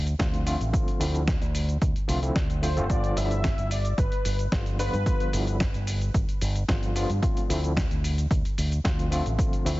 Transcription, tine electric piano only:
0.19 D3 F3 A3 C4 F4
0.46 D3 F3 A3 C4 F4
0.72 D3 F3 A3 C4 F4
0.99 D3 F3 A3 C4 E4
2.08 D3 F3 A3 C4 F4
2.22 D3 F3 A3 C4 E4
2.62 D3 F3 A3 C4 F4
2.76 D3 F3 A3 C4 F4
2.89 F3 G3
3.16 D3 F3 G3 B3 E4
4.52 D3 F3 G3 B3 F4
4.79 D3 F3 G3 B3 F4
5.06 D3 F3 G3 B3 F4
5.33 D3 F3 G3 B3 E4
6.69 D3 F3 G3 B3 F4
6.95 D3 F3 G3 B3 F4
7.22 D3 F3 A3 C4 F4
7.49 D3 F3 A3 C4 E4
8.84 D3 F3 A3 C4 F4
9.11 D3 F3 A3 C4 F4
9.38 D3 F3 A3 C4 F4
9.65 D3 F3 A3 C4 E4

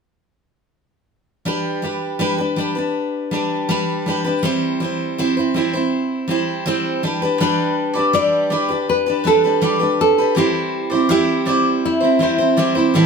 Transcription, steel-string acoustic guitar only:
1.45 G3 D4 G4 B4
1.82 G3 D4 G4 B4
2.19 G3 D4 G4 B4
2.38 D4 G4 B4
2.56 G3 D4 G4
2.60 B4
2.75 D4 G4 B4
3.31 G3 D4 G4 B4
3.69 G3 D4 G4 B4
4.06 G3 D4 G4 B4
4.25 D4 G4 B4
4.43 G3 C4 E4 C5
4.80 G3 C4 E4
4.84 C5
5.18 G3 C4 E4 C5
5.37 C4 E4 C5
5.54 G3 C4 E4 C5
5.73 C4 E4 C5
6.28 G3 C4 E4 C5
6.66 G3 C4 E4 C5
7.03 G3 D4 G4 B4
7.22 D4 G4 B4
7.40 G3 D4 G4 B4
7.95 D4 G4 B4
8.13 G3 D4 G4 B4
8.50 G3 D4 G4 B4
8.69 D4 G4 B4
9.06 D4 G4 B4
9.25 G3 D4 G4 B4
9.44 D4 G4 B4
9.62 G3 D4 G4 B4
9.79 D4 G4 B4
10.18 D4 G4 B4
10.36 G3 C4 E4 C5
10.91 C4 E4 C5
11.09 G3 C4 E4 C5
11.46 G3 C4 E4 C5
12.01 C4 E4 C5
12.19 G3 C4 E4 C5
12.38 C4 E4 C5
12.57 G3 C4 E4 C5
12.75 C4 E4 C5
12.94 A2 E3 G3 C4 E4 A4

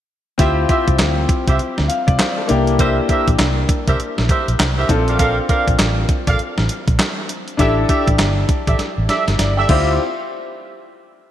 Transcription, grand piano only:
0.38 C4 E4 F4 G4
1.88 F5
2.07 D5
2.18 C5
2.38 A4
2.48 A#3 D4 E4 G4
4.88 C4 D4 F4 A4
7.57 D4 E4 G4 A4
9.39 D5
9.57 G5
9.69 C4 E4 F4 G4

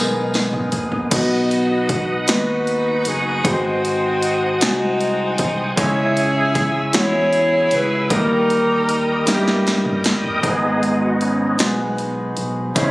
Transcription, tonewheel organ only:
Already playing: D#3 G#3 B3 G#4
1.12 B4 D#5 F#5 D#6
3.45 C5 G#5
5.77 C#5 E5 E6
8.09 A#4 D#5 G5 D#6
10.42 G#3 B3 D#4 G#4
11.01 F#4
11.22 C#4
11.61 B3
12.77 G#3 C#4 E4

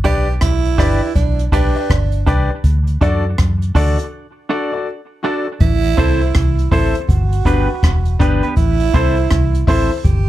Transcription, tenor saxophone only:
0.05 G4
0.42 E4
1.15 D4
1.53 D4
5.61 E4
7.09 F#4
8.57 E4
10.04 G4

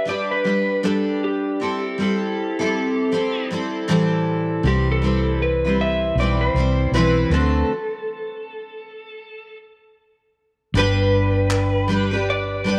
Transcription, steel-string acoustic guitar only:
0.05 G3 D4 G4 B4
0.44 G3 D4 G4 B4
0.83 G3 D4 G4 B4
1.60 G3 C4 E4 A4
1.98 G3 C4 E4 A4
2.59 G3 C4 E4 A4
3.12 G3 C4 E4 A4
3.51 G3 C4 E4 A4
3.88 A2 E3 G3 C4 E4 A4
4.63 G3 C4 E4 B4
5.02 G3 C4 E4 B4
5.64 G3 C4 E4 B4
6.18 G3 C4 E4 B4
6.56 G3 C4 E4
6.94 E3 G3 C4 E4 B4
7.31 D3 A3 C4 F#4 A4
10.75 G3 D4 G4 B4
11.88 G3 D4 G4 B4
12.11 D4 G4 B4
12.64 G3 D4 G4 B4

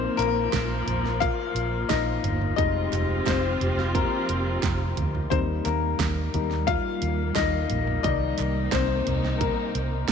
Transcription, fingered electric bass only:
0.19 A#1
0.53 A#1
0.87 A#1
1.55 A#1
1.90 A#1
2.24 G1
2.58 F1
2.93 F1
3.27 F1
3.61 F1
4.29 F1
4.63 F1
4.98 D2
5.32 D#2
5.66 D#2
5.99 D#2
6.34 D#2
7.02 D#2
7.36 D#2
7.71 A#1
8.04 C2
8.40 C2
8.73 C2
9.07 C2
9.75 C2

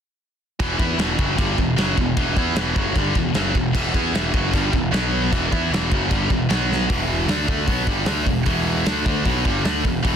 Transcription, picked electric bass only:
0.60 E1
0.79 E2
0.99 E1
1.19 F#1
1.38 G1
1.58 E1
1.78 F#1
1.97 E1
2.17 E1
2.36 E2
2.56 E1
2.76 F#1
2.96 G1
3.15 E1
3.34 F#1
3.55 E1
3.74 E1
3.94 E2
4.14 E1
4.34 F#1
4.53 G1
4.73 E1
4.93 B1
5.32 E1
5.52 E2
5.71 E1
5.91 F#1
6.11 G1
6.30 E1
6.49 B1
6.90 E1
7.28 D2
7.48 D2
7.67 B1
7.87 G1
8.05 D2
8.26 E1
8.46 E1
8.86 D2
9.06 D2
9.26 B1
9.45 G1
9.65 D2
9.85 E1
10.04 E1

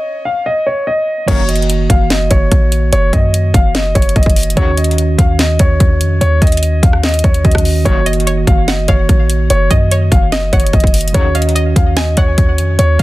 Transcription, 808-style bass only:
1.28 F#1
1.90 F#1
2.31 F#1
2.52 A#1
2.93 F#1
3.13 F#2
3.54 F#1
3.95 F#1
4.16 F#1
4.57 D#2
5.18 D#2
5.60 D#2
5.80 D#2
6.01 F2
6.21 D#2
6.42 D#2
6.83 D#2
7.24 D#2
7.45 D#2
7.86 F#1
8.47 F#1
8.88 F#1
9.09 A#1
9.50 F#1
9.71 F#2
10.12 F#1
10.53 F#1
10.73 F#1
11.14 D#2
11.76 D#2
12.17 D#2
12.38 D#2
12.58 F2
12.79 D#2
12.99 D#2

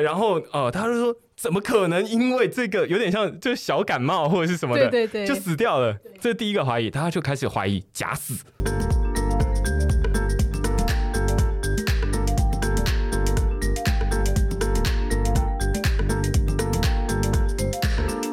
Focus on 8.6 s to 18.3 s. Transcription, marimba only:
8.66 G4
8.80 A#4
9.05 D4
9.15 A#4
9.29 F5
9.40 C5
9.65 G4
9.79 D5
9.89 G4
10.14 G4
10.29 A#4
10.54 D4
10.64 A#4
10.79 F5
11.14 G4
11.28 D5
11.38 G4
11.63 G4
11.78 A#4
12.02 D4
12.13 A#4
12.27 F5
12.38 G5
12.62 G4
12.77 D5
13.12 G4
13.26 A#4
13.51 D4
13.62 A#4
13.76 F5
14.11 G4
14.26 D5
14.36 G4
14.61 G4
14.75 A#4
15.00 D4
15.10 A#4
15.25 F5
15.35 G5
15.60 G4
15.74 D5
16.09 G4
16.23 A#4
16.48 D4
16.59 A#4
16.73 F5
16.84 G5
17.09 G4
17.23 D5
17.34 G4
17.58 C5
17.73 F5
17.84 A#4
17.98 G4
18.08 D4
18.23 D4

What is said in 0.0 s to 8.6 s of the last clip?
然后呃，他就说，怎么可能因为这个有点像就是小感冒或者是什么的，对对，就死掉了？这是第一个怀疑，他就开始怀疑假死。